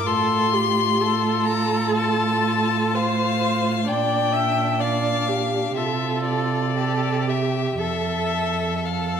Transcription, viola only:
0.07 A4
0.54 G4
1.01 A4
2.95 C5
3.88 D5
4.33 E5
4.80 D5
5.28 G4
5.78 A4
6.77 A4
7.28 G4
7.79 A4
8.85 A4

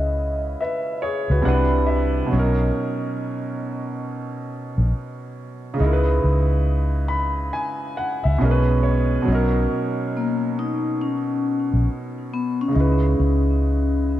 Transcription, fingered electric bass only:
Already playing: C#2
1.30 C#2
1.46 C2
2.33 B1
4.78 A#1
5.80 C#2
6.24 C#2
8.25 C#2
8.41 B1
9.28 B1
11.73 A#1
12.76 C#2
13.20 C#2

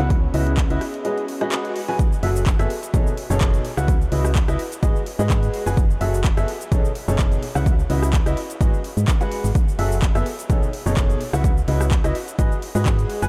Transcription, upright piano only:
0.00 C#3 E4 F#4 B4 F#5
0.34 C#3 E4 F#4 B4 D#5
0.70 E4 F#4 B4 D#5
1.05 G#3 F#4 G#4 B4 D#5
1.41 G#3 F#4 G#4 B4 D#5
1.88 F#3 F#4 G#4 B4 G#5
2.23 F#3 F#4 G#4 A4 E5
2.59 B3 F#4 G#4 A4 E5
2.94 B2 D#4 G#4 A4 C#5
3.30 B2 D#4 G#4 A4 C#5
3.77 C#3 E4 F#4 B4 F#5
4.12 C#3 E4 F#4 B4 D#5
4.48 E4 F#4 B4 D#5
4.83 G#3 F#4 G#4 B4 D#5
5.19 G#3 F#4 G#4 B4 D#5
5.66 F#3 F#4 G#4 B4 G#5
6.01 F#3 F#4 G#4 A4 E5
6.37 B3 F#4 G#4 A4 E5
6.72 B2 D#4 G#4 A4 C#5
7.08 B2 D#4 G#4 A4 C#5
7.55 C#3 E4 F#4 B4 F#5
7.90 C#3 E4 F#4 B4 D#5
8.26 E4 F#4 B4 D#5
8.61 G#3 F#4 G#4 B4 D#5
9.21 G#3 F#4 G#4 B4 F#5
9.79 F#3 F#4 G#4 A4 E5
10.15 B3 F#4 G#4 A4 E5
10.50 B2 D#4 G#4 A4 C#5
10.86 B2 D#4 G#4 A4 C#5
11.33 C#3 E4 F#4 B4 F#5
11.68 C#3 E4 F#4 B4 D#5
12.04 E4 F#4 B4 D#5
12.39 G#3 F#4 G#4 B4 D#5
12.75 G#3 F#4 G#4 B4 D#5
13.22 F#3 F#4 G#4 B4 G#5

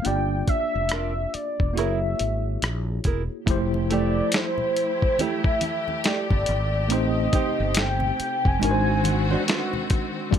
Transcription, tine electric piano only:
0.02 A#3 D4 F4 G4
0.07 D5
1.73 A#3 E4 F#4 G#4
1.78 C#5
3.46 F3 A3 E4 G4
3.51 C5
6.88 A3 C4 D#4 G4
6.93 C5
8.59 G#3 D4 D#4 F#4
8.65 A#4
8.71 C5
10.31 G3 A#3 D4 F4

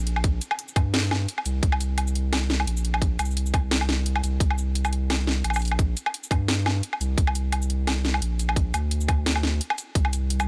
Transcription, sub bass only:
Already playing: A#1
0.76 G2
1.46 C2
1.63 C2
2.67 A#1
3.19 C2
4.23 C2
4.40 C2
5.45 A#1
6.31 G2
7.00 C2
7.18 C2
8.22 A#1
8.74 D2
9.95 C2

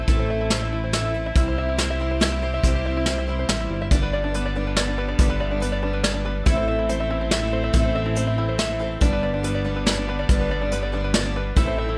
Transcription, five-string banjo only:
Already playing: E4 C5 E5
0.19 C5
0.30 E5
0.41 E4
0.52 C5
0.62 E5
0.73 E4
0.84 C5
0.94 E5
1.05 E4
1.26 E5
1.37 E4
1.48 C5
1.58 E5
1.69 E4
1.79 C5
1.90 E5
2.01 E4
2.11 C5
2.22 E5
2.32 E4
2.43 C5
2.54 E5
2.75 C5
2.86 E5
2.97 E4
3.08 C5
3.18 E5
3.29 E4
3.39 C5
3.50 E5
3.60 E4
3.82 E5
3.92 D4
4.03 B4
4.13 D5
4.24 D4
4.35 B4
4.46 D5
4.56 D4
4.67 B4
4.77 D5
4.88 D4
4.98 B4
5.08 D5
5.30 B4
5.40 D5
5.51 D4
5.62 B4
5.72 D5
5.83 D4
5.93 B4
6.03 D5
6.14 D4
6.25 B4
6.46 E4
6.57 C5
6.68 E5
6.79 E4
6.89 C5
7.00 E5
7.10 E4
7.21 C5
7.32 E5
7.42 E4
7.53 C5
7.64 E5
7.85 C5
7.96 E5
8.06 E4
8.17 C5
8.27 E5
8.38 E4
8.49 C5
8.59 E5
8.70 E4
8.80 C5
9.02 D4
9.12 B4
9.23 D5
9.34 D4
9.44 B4
9.55 D5
9.65 D4
9.76 B4
9.86 D5
9.98 D4
10.09 B4
10.19 D5
10.41 B4
10.51 D5
10.61 D4
10.72 B4
10.83 D5
10.94 D4
11.04 B4
11.15 D5
11.26 D4
11.36 B4
11.57 E4
11.67 C5
11.78 E5
11.89 E4

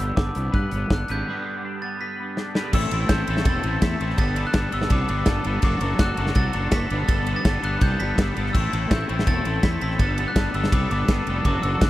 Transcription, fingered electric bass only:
0.00 G1
0.17 G1
0.36 C2
0.53 G2
0.72 G1
0.90 G1
1.10 G#1
2.74 A1
2.92 A1
3.10 A1
3.28 A1
3.46 E1
3.64 A1
3.82 E2
4.01 A1
4.19 G1
4.55 G1
4.73 G1
4.91 C2
5.10 G1
5.27 G1
5.45 G1
5.63 F#1
5.81 F#1
5.99 F#1
6.18 F#1
6.36 C2
6.55 F#1
6.72 F#1
6.91 G1
7.09 G1
7.45 G1
7.63 G1
7.82 C2
8.00 G1
8.18 G1
8.37 G1
8.55 A1
8.73 A1
8.91 A1
9.10 A1
9.27 E1
9.45 A1
9.64 E2
9.82 A1
9.99 G1
10.36 G1
10.54 G1
10.73 C2
10.91 G1
11.09 G1
11.27 F1
11.45 F#1
11.63 F#1
11.82 F#1

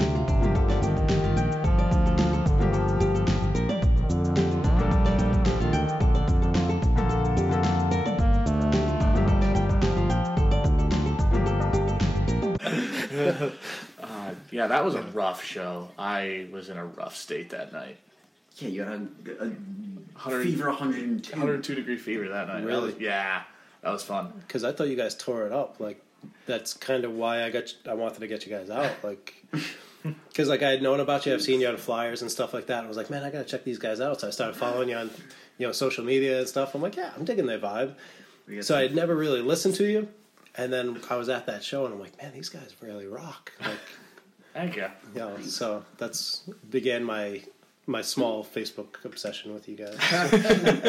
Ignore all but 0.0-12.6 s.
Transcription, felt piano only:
0.40 F3 A#3
0.44 G4
2.58 F3 A#3 G4
4.76 A#3 D4 A4
6.96 D3 A#3 A4
7.49 D3 A#3
7.53 A4
9.13 F3 A#3
9.17 G4
11.31 F3 A#3
11.35 G4

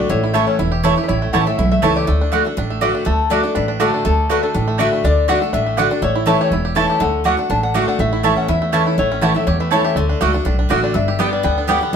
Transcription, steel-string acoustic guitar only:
0.09 A2
0.34 E3 A3 C#4 E4
0.59 E2
0.83 E3 A3 C#4 E4
0.97 C#4 E4
1.09 A2
1.33 E3 A3 C#4 E4
1.46 C#4 E4
1.59 E2
1.82 E3 A3 C#4 E4
2.07 D3
2.32 D3 A3 D4 F#4
2.45 D4 F#4
2.57 A2
2.81 D3 A3 D4 F#4
3.05 D3
3.30 D3 A3 D4 F#4
3.43 D4 F#4
3.56 A2
3.80 D3 A3 D4 F#4
4.05 D3
4.30 D3 A3 D4 F#4
4.54 A2
4.79 D3 A3 D4 F#4
5.05 D3
5.28 D3 A3 D4 F#4
5.42 D4 F#4
5.54 A2
5.78 D3 A3 D4 F#4
5.91 D4 F#4
6.02 A2
6.26 E3 A3 C#4 E4
6.52 E2
6.75 E3 A3 C#4 E4
7.00 D3
7.24 D3 A3 D4 F#4
7.37 D4 F#4
7.50 A2
7.74 D3 A3 D4 F#4
7.99 A2
8.23 E3 A3 C#4 E4
8.48 E2
8.73 E3 A3 C#4 E4
8.98 A2
9.21 E3 A3 C#4 E4
9.35 C#4 E4
9.47 E2
9.71 E3 A3 C#4 E4
9.97 D3
10.21 D3 A3 D4 F#4
10.33 D4 F#4
10.45 A2
10.69 D3 A3 D4 F#4
10.94 G2
11.19 G3 B3 D4 G4
11.43 D3
11.67 G3 B3 D4 G4
11.81 D4 G4

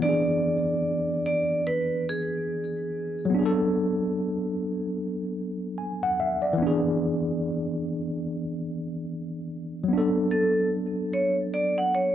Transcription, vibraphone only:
0.02 D5
1.26 D5
1.67 B4
2.09 G#4
10.31 A4
11.13 C#5
11.54 D5
11.78 F#5
11.95 C#5

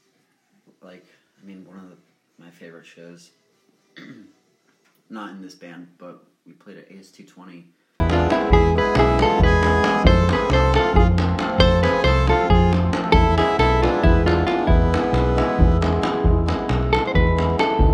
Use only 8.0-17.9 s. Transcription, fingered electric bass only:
Already playing: E2
8.51 E2
8.96 B1
9.40 E2
10.04 F2
10.50 C2
10.94 F2
11.58 F2
12.04 C2
12.50 F2
13.13 E2
13.59 B1
14.04 E2
14.68 E2
15.13 B1
15.59 E2
16.24 E2
16.70 B1
17.15 E2
17.79 D2

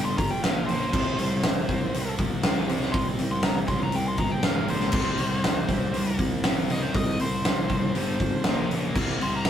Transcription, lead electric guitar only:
0.05 C6
0.18 A#5
0.30 G5
0.43 F5
0.66 C5
2.92 C6
3.32 C6
3.44 A#5
3.68 C6
3.83 A#5
3.96 G5
4.08 C6
4.18 A#5
4.32 G5
4.44 F5
4.70 C5
6.71 D#5
6.83 C5
6.96 D#5
7.21 C5
9.23 C6
9.35 A#5

